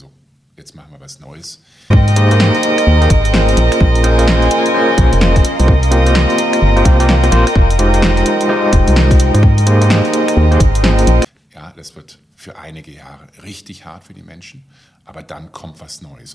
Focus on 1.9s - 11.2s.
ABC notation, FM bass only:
X:1
M:4/4
L:1/16
Q:"Swing 16ths" 1/4=128
K:Ab
V:1 name="FM bass" clef=bass
A,,4- A,, z3 E,,2 A,,,4 B,,, z | B,,,6 z4 B,,, F,,,3 z C,,- | C,,4- C,, z3 G,,,2 C,,4 B,,, z | F,,,6 z4 F,,, C,,4 A,,- |
A,,4- A,, z3 E,,2 A,,,4 B,,, z |]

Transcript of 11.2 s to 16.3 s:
Ja, das wird für einige Jahre richtig hart für die Menschen, aber dann kommt was Neues.